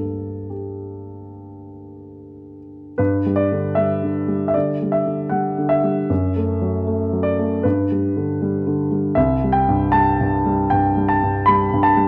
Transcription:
Already playing: G2 G3 A#3 D4 A4
0.50 G4
2.98 G2 B4
3.26 G3
3.36 D5
3.52 D3
3.75 G3 E5
4.03 D3
4.28 G3
4.48 E5
4.54 D3 D5
4.83 G3
4.92 E5
5.06 D3
5.29 G3 F#5
5.58 D3
5.69 E5
5.84 G3
6.10 F#2
6.36 A3
6.62 F#3
6.87 A3
7.13 F#3
7.23 D5
7.39 A3
7.63 G2 B4
7.92 G3
8.17 D3
8.42 G3
8.67 D3
8.92 G3
9.15 C2 E5
9.44 G3
9.53 G5
9.68 G2
9.92 G3 A5
10.21 G2
10.46 G3
10.70 G2 G5
10.97 G3
11.09 A5
11.23 G2
11.46 G3 B5
11.73 G2
11.83 A5
11.97 G3

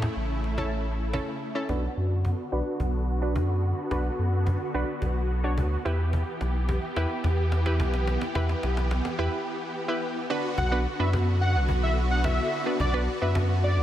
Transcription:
Already playing: C#3 A3 E4
0.02 cajon bass, cajon slap
0.16 A1
0.44 cajon slap
0.58 C#4 E4 A4, cajon bass
1.13 C#4 E4 A4, cajon bass, cajon slap
1.55 C#4 E4 A4
1.69 B1 D3 B3 D4 F#4 B4, cajon bass, cajon slap
1.97 F#2
2.25 cajon bass, cajon slap
2.52 B1 D4 F#4 B4
2.80 B1, cajon bass, cajon slap
3.22 D4 F#4 B4
3.36 F#2, cajon bass, cajon slap
3.91 B1 D4 F#4 B4, cajon bass, cajon slap
4.05 cajon slap
4.19 F#2
4.32 cajon slap
4.46 cajon bass, cajon slap
4.61 cajon slap
4.74 B1 D4 F#4 B4
4.88 cajon slap
5.02 B1, cajon bass, cajon slap
5.16 cajon slap
5.44 D4 F#4 C#5, cajon slap
5.58 D2, cajon bass, cajon slap
5.72 cajon slap
5.85 E2 E3 B3 E4 G4 B4, cajon slap
6.00 cajon slap
6.13 cajon bass, cajon slap
6.27 cajon slap
6.41 B1, cajon slap
6.55 cajon slap
6.69 cajon bass, cajon slap
6.83 cajon slap
6.96 E2 E4 G4 B4, cajon slap
7.10 cajon slap
7.24 E2, cajon bass, cajon slap
7.38 cajon slap
7.52 cajon slap
7.66 E4 G4 B4, cajon slap
7.80 B1, cajon bass, cajon slap
7.94 cajon slap
8.07 cajon slap
8.21 cajon slap
8.35 E2 E4 G4 B4, cajon bass, cajon slap
8.49 cajon slap
8.63 B1, cajon slap
8.77 cajon slap
8.91 cajon slap
9.05 cajon slap
9.19 E2 E4 G4 B4
9.33 cajon slap
9.88 E4 G4 B4
10.30 D3 B3 D4 F#4 B4
10.58 B1 D3 B3 F#4 F#5, cajon bass
10.72 B3 D4 F#4 B4, cajon slap
10.86 cajon slap
10.99 F#2 B3 D4 F#4 B4 E5
11.13 cajon bass, cajon slap
11.27 cajon slap
11.41 F#5, cajon slap
11.55 B1, cajon slap
11.69 cajon bass
11.83 E5, cajon slap
12.11 F#5
12.24 E5, cajon bass, cajon slap
12.38 cajon slap
12.52 cajon slap
12.66 B3 D4 F#4 B4, cajon slap
12.80 B1 D5, cajon bass
12.94 B3 D4 F#4 B4
13.22 F#2 B3 D4 F#4 B4 E5
13.35 cajon bass, cajon slap
13.49 cajon slap
13.63 D5, cajon slap
13.77 B1, cajon slap

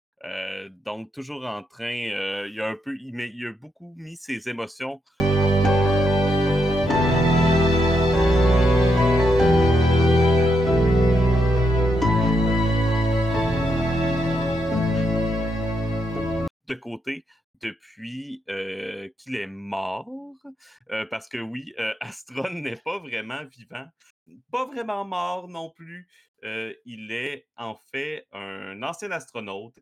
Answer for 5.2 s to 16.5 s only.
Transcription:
Already playing: G1 G2 D3 B3 D4 G4 D5 G5
5.21 D4 B4 D5
5.43 G4 D5
5.64 D4 G4 B4 C#5 G5
5.85 G4 D5
6.06 D4 B4
6.27 G4 D5
6.47 D3 D4 B4 D5
6.69 D4 G4 D5
6.88 E1 E2 G3 B3 G4 B4 E5 A5
7.10 B2 B3
7.32 E4
7.52 G4
7.72 E4 B4
7.92 B3 E5
8.13 B1 B2 G3 E4 G4 B4 C#5
8.32 B3 E5
8.53 E4 B4
8.74 G4
8.96 B2 E4 B5
9.17 B3 E4 A5
9.39 E1 E2 G3 B4 G5
9.60 B2 B3
9.81 E4
10.01 G4
10.22 E4 B4
10.44 B3 E5
10.66 B1 B2 G3 E4 G4 A4 B4 E5
10.87 B3 E5
11.10 E4 G4 B4
11.34 G4
11.57 B2 E4 B4
11.80 B3 E4
12.01 A1 A2 A3 C#4 E4 A4 C#5 B5
12.25 E3 C#4
12.46 E4 B4
12.68 C#4 A4
12.89 A3 C#5
13.12 C#4 E5
13.33 E1 E2 E4 A4 C#5 E5 A5
13.55 C#4 E5
13.78 A3 C#5
14.01 C#4 A4
14.23 E3 E4
14.47 C#4 E4
14.69 A1 A2 A3 E5
14.73 C#5
14.92 C#4
14.96 E3
15.17 E4
15.42 C#4 A4
15.64 A3
15.69 C#5
15.89 C#4 E5
16.13 E1 E2 E4 A4 C#5
16.37 C#4 E5

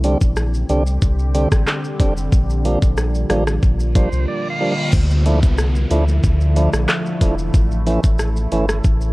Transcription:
Already playing: C2 D3 G3 C4 G4
0.04 D3 G3 C4 D4, closed hi-hat, shaker
0.21 A#1, kick, shaker
0.36 cross-stick, shaker
0.54 shaker
0.69 C2 D3 G3 C4 D4, closed hi-hat, shaker
0.86 shaker
1.02 C2, kick, shaker
1.19 shaker
1.34 D3 G3 C4 D4, closed hi-hat, shaker
1.52 A1, kick, cross-stick, shaker
1.67 cross-stick, clap, shaker
1.84 shaker
2.00 F1 D3 G3 C4 D4, kick, closed hi-hat, shaker
2.17 shaker
2.32 A#1 A#3 F4, kick, shaker
2.50 shaker
2.65 F3 G3 A#3 D4, closed hi-hat, shaker
2.82 A#1, kick, shaker
2.97 cross-stick, shaker
3.15 shaker
3.30 A1 F3 G3 A#3 D4, cross-stick, closed hi-hat, shaker
3.47 cross-stick, shaker
3.63 A#1, kick, reverse cymbal, shaker
3.80 shaker
3.95 F3 G3 A#3 D4 C5, kick, closed hi-hat, shaker
4.12 C2, shaker
4.28 D5
4.50 F5
4.61 F3 G3 A#3 D4
4.72 F5
4.93 D2 D3 F3 A3 E4, kick, crash, downlifter, shaker
5.10 shaker
5.26 F3 A3 D4 E4, closed hi-hat, shaker
5.43 C2, kick, shaker
5.58 cross-stick, shaker
5.75 shaker
5.91 D2 F3 A3 D4 E4, closed hi-hat, shaker
6.08 shaker
6.23 D2, kick, shaker
6.40 shaker
6.56 F3 A3 D4 E4, closed hi-hat, shaker
6.73 A#1, cross-stick, shaker
6.89 cross-stick, clap, shaker
7.06 shaker
7.21 E1 F3 A3 D4 E4, kick, closed hi-hat, shaker
7.38 shaker
7.54 A1 C#3 E3 E4, kick, shaker
7.71 shaker
7.86 E3 A3 C#4 E4, closed hi-hat, shaker
8.04 A1, kick, shaker
8.19 cross-stick, shaker
8.36 shaker
8.52 G1 E3 A3 C#4 E4, closed hi-hat, shaker
8.69 cross-stick, shaker
8.84 A1, kick, shaker
9.01 shaker

